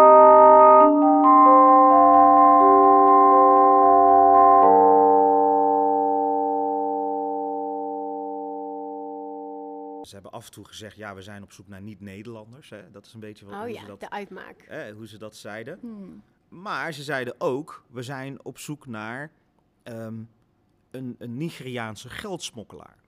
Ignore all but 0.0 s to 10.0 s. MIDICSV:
0, 0, Header, 1, 2, 480
1, 0, Start_track
1, 0, Key_signature, -2, "minor"
1, 0, Tempo, 848656
1, 459, Time_signature, 4, 2, 24, 8
1, 949, Tempo, 916031
1, 1429, Tempo, 969305
1, 1909, Tempo, 1063830
1, 4832, End_track
2, 0, Start_track
2, 0, Title_t, "Vibraphone"
2, 0, Program_c, 0, 11
2, 0, Control_c, 0, 64, 127
2, 0, Note_on_c, 0, 67, 61
2, 0, Note_on_c, 0, 75, 54
2, 0, Note_on_c, 0, 81, 47
2, 0, Note_on_c, 0, 82, 57
2, 0, Note_on_c, 0, 87, 59
2, 59, Note_off_c, 0, 75, 0
2, 107, Note_off_c, 0, 81, 0
2, 107, Note_on_c, 0, 81, 46
2, 175, Note_off_c, 0, 82, 0
2, 218, Note_on_c, 0, 82, 58
2, 223, Note_off_c, 0, 81, 0
2, 335, Note_off_c, 0, 87, 0
2, 335, Note_on_c, 0, 87, 51
2, 409, Note_off_c, 0, 82, 0
2, 455, Note_on_c, 0, 62, 72
2, 456, Note_off_c, 0, 87, 0
2, 470, Control_c, 0, 64, 0
2, 473, Note_off_c, 0, 67, 0
2, 576, Note_on_c, 0, 79, 53
2, 588, Control_c, 0, 64, 127
2, 701, Note_on_c, 0, 84, 70
2, 773, Note_off_c, 0, 79, 0
2, 824, Note_on_c, 0, 72, 55
2, 899, Note_off_c, 0, 84, 0
2, 949, Note_on_c, 0, 79, 56
2, 1019, Note_off_c, 0, 72, 0
2, 1067, Note_on_c, 0, 77, 41
2, 1138, Note_off_c, 0, 79, 0
2, 1186, Note_off_c, 0, 77, 0
2, 1190, Note_on_c, 0, 79, 55
2, 1310, Note_on_c, 0, 84, 46
2, 1382, Note_off_c, 0, 79, 0
2, 1406, Note_off_c, 0, 62, 0
2, 1432, Note_on_c, 0, 67, 53
2, 1500, Note_off_c, 0, 84, 0
2, 1547, Note_on_c, 0, 79, 52
2, 1618, Note_off_c, 0, 67, 0
2, 1669, Note_on_c, 0, 84, 50
2, 1737, Note_off_c, 0, 79, 0
2, 1788, Note_on_c, 0, 72, 45
2, 1861, Note_off_c, 0, 84, 0
2, 1909, Note_on_c, 0, 79, 42
2, 1979, Note_off_c, 0, 72, 0
2, 2024, Note_on_c, 0, 77, 39
2, 2096, Note_off_c, 0, 79, 0
2, 2143, Note_off_c, 0, 77, 0
2, 2143, Note_on_c, 0, 79, 44
2, 2258, Note_on_c, 0, 84, 45
2, 2337, Note_off_c, 0, 79, 0
2, 2382, Note_off_c, 0, 84, 0
2, 2383, Note_on_c, 0, 55, 50
2, 2385, Note_on_c, 0, 62, 37
2, 2385, Note_on_c, 0, 70, 42
2, 2387, Note_on_c, 0, 74, 38
2, 2388, Note_on_c, 0, 79, 42
2, 2388, Note_on_c, 0, 81, 40
2, 2396, Control_c, 0, 64, 0
2, 2508, Control_c, 0, 64, 127
2, 3804, Note_off_c, 0, 55, 0
2, 3805, Note_off_c, 0, 62, 0
2, 3806, Note_off_c, 0, 70, 0
2, 3807, Note_off_c, 0, 74, 0
2, 3808, Note_off_c, 0, 79, 0
2, 3809, Note_off_c, 0, 81, 0
2, 4832, End_track
0, 0, End_of_file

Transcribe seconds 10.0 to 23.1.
ze hebben af en toe gezegd, ja, we zijn op zoek naar niet-Nederlanders. Dat is een beetje wat, Oh hoe, ja, ze dat, de uitmaak. hoe ze dat zeiden. Hmm. Maar ze zeiden ook, we zijn op zoek naar ehm, een, een Nigeriaanse geldsmokkelaar.